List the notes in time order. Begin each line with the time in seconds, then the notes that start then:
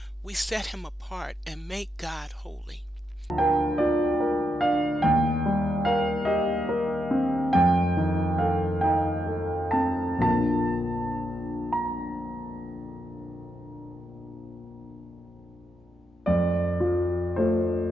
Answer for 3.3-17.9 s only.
Already playing: D2 F3 D4 F4 A#4 F5 A5 A#5
3.38 A#4 G5
3.78 F4 D5
4.20 A#4
4.61 D4 F5
5.02 D#2 G5
5.46 G3
5.85 A#4 F5
6.25 G4 D#5
6.69 A#4
7.11 C4
7.53 F2 G5
7.97 D#3
8.38 A4 F5
8.81 D#4 G5
9.26 A4
9.71 C4 A5
10.18 A#1 D3 A#3 F4 A5
11.72 A#5
16.26 F2 D5
16.80 F3 F4
17.36 A3 F4 C5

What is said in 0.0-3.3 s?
we set him apart and make God holy.